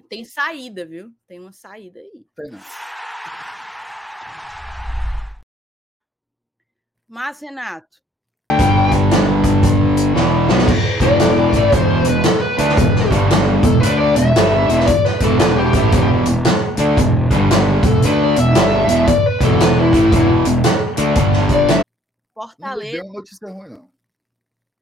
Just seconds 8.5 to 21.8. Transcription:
Already playing: lead electric guitar G5
8.58 fingered electric bass G1, distorted electric guitar G2 D3 G3, kick, closed hi-hat
8.92 kick, closed hi-hat
9.11 snare, closed hi-hat
9.44 kick, closed hi-hat
9.63 kick, closed hi-hat
9.97 closed hi-hat
10.14 fingered electric bass E1, distorted electric guitar E2 B2 E3, snare
10.48 fingered electric bass B1, distorted electric guitar B2 F#3 B3, snare
10.59 snare
10.68 kick, crash
11.00 fingered electric bass E1, distorted electric guitar E2 B2 E3, lead electric guitar D5, kick, closed hi-hat
11.20 snare, closed hi-hat
11.53 fingered electric bass A1, distorted electric guitar A2 E3 A3, kick, closed hi-hat
11.72 fingered electric bass E1, distorted electric guitar E2 B2 E3, lead electric guitar C5, kick, closed hi-hat
12.05 fingered electric bass E1, distorted electric guitar E2 B2, lead electric guitar B4, closed hi-hat
12.24 lead electric guitar A4, snare, closed hi-hat
12.41 lead electric guitar B4
12.58 fingered electric bass D2, distorted electric guitar D3 A3 D4, lead electric guitar B4, closed hi-hat
12.69 snare
12.77 fingered electric bass E1, distorted electric guitar E2 B2, kick, closed hi-hat
12.96 snare
13.11 fingered electric bass G1, distorted electric guitar G2 D3 G3, kick, closed hi-hat
13.30 snare, closed hi-hat
13.63 fingered electric bass E1, distorted electric guitar E2 B2, lead electric guitar A4, kick, closed hi-hat
13.80 fingered electric bass D2, distorted electric guitar D3, lead electric guitar B4, closed hi-hat
13.84 distorted electric guitar A3 D4
13.97 lead electric guitar D5
14.15 fingered electric bass E1, distorted electric guitar E2 B2, lead electric guitar E5, closed hi-hat
14.36 fingered electric bass G1, distorted electric guitar G2 D3 G3, snare, closed hi-hat
14.69 fingered electric bass E1, distorted electric guitar E2 B2 E3, closed hi-hat
14.80 snare
14.86 lead electric guitar D5, kick, closed hi-hat
15.05 lead electric guitar B4, snare
15.20 fingered electric bass E1, distorted electric guitar E2 B2 E3, lead electric guitar A4, kick, closed hi-hat
15.39 lead electric guitar B4, snare, closed hi-hat
15.56 lead electric guitar G4
15.73 fingered electric bass A1, distorted electric guitar A2 E3 A3, kick, closed hi-hat
15.92 fingered electric bass E1, distorted electric guitar E2 B2 E3, kick, closed hi-hat
16.26 fingered electric bass E1, distorted electric guitar E2 B2, closed hi-hat
16.45 snare, closed hi-hat
16.77 fingered electric bass D2, distorted electric guitar D3 A3 D4, closed hi-hat
16.97 fingered electric bass E1, distorted electric guitar E2 B2, kick, closed hi-hat
17.31 fingered electric bass G1, distorted electric guitar G2 D3 G3, kick, closed hi-hat
17.51 snare, closed hi-hat
17.83 fingered electric bass E1, distorted electric guitar E2 B2, kick, closed hi-hat
17.87 lead electric guitar A4
18.02 fingered electric bass D2, distorted electric guitar D3 A3 D4, lead electric guitar B4, closed hi-hat
18.24 lead electric guitar D5
18.36 fingered electric bass E1, distorted electric guitar E2 B2, lead electric guitar E5, closed hi-hat
18.55 fingered electric bass G1, distorted electric guitar G2 D3 G3, snare, closed hi-hat
18.88 fingered electric bass E1, distorted electric guitar E2 B2 E3, closed hi-hat
19.07 lead electric guitar D5, kick, closed hi-hat
19.26 lead electric guitar B4
19.41 fingered electric bass E1, distorted electric guitar E2 B2 E3, lead electric guitar A4, kick, closed hi-hat
19.60 lead electric guitar B4, snare, closed hi-hat
19.78 lead electric guitar E4
19.92 fingered electric bass A1, distorted electric guitar A2 E3 A3, kick, closed hi-hat
20.12 fingered electric bass E1, distorted electric guitar E2 B2 E3, kick, closed hi-hat
20.45 fingered electric bass E1, distorted electric guitar E2 B2, closed hi-hat
20.64 snare, closed hi-hat
20.97 fingered electric bass D2, distorted electric guitar D3 A3 D4, closed hi-hat
21.15 fingered electric bass G1, distorted electric guitar G2 D3 G3, kick, closed hi-hat
21.33 snare
21.49 lead electric guitar D5, kick, closed hi-hat
21.68 lead electric guitar E5, snare, closed hi-hat

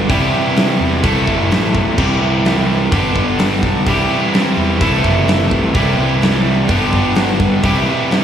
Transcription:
0.08 fingered electric bass C2, overdriven electric guitar C3 E3 G3 E4 G4, kick, open hi-hat
0.57 snare, open hi-hat
0.80 fingered electric bass E2
1.03 fingered electric bass C2, overdriven electric guitar C3 E3 A3 E4 A4, kick, open hi-hat
1.27 fingered electric bass F#1, kick
1.49 fingered electric bass A1, snare, open hi-hat
1.65 snare
1.75 fingered electric bass B1, kick
1.98 fingered electric bass C2, overdriven electric guitar C3 E3 G3 E4 G4, kick, crash
2.21 fingered electric bass C2
2.45 snare, open hi-hat
2.91 fingered electric bass G1, overdriven electric guitar G2 D3 G3 B3 D4 G4, kick, open hi-hat
3.15 fingered electric bass G1, kick
3.39 snare, open hi-hat
3.52 snare
3.63 fingered electric bass B1, kick
3.86 fingered electric bass C2, overdriven electric guitar C3 E3 G3 E4 G4, kick, open hi-hat
4.34 snare, open hi-hat
4.57 fingered electric bass E2
4.81 fingered electric bass C2, overdriven electric guitar C3 E3 A3 E4 A4, kick, open hi-hat
5.04 fingered electric bass F#1, kick
5.28 snare, open hi-hat
5.51 fingered electric bass C2, kick
5.74 fingered electric bass C2, overdriven electric guitar C3 E3 G3 E4 G4, kick, open hi-hat
5.98 fingered electric bass C2
6.22 snare, open hi-hat
6.69 fingered electric bass G1, overdriven electric guitar G2 D3 G3 B3 D4 G4, kick, open hi-hat
6.93 fingered electric bass G1, kick
7.15 snare, open hi-hat
7.40 fingered electric bass G2, kick
7.63 fingered electric bass C2, overdriven electric guitar C3 E3 G3 E4 G4, kick, open hi-hat
8.11 snare, open hi-hat

